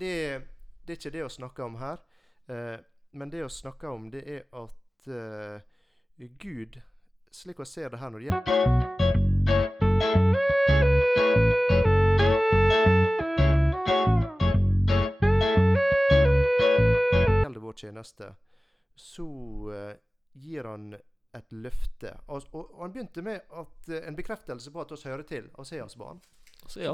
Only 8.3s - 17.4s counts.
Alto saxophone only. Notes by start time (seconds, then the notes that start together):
8.32 F#4
8.47 F#4
9.82 A4
10.34 C#5
10.82 B4
11.84 A4
12.19 A4
13.20 E4
13.73 F#4
13.88 F#4
15.22 A4
15.75 C#5
16.25 B4
17.27 A4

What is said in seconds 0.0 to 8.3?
det, det er ikke det å snakke om her. Eh, men det å snakke om, det er at eh, Gud, slik vi ser det her når det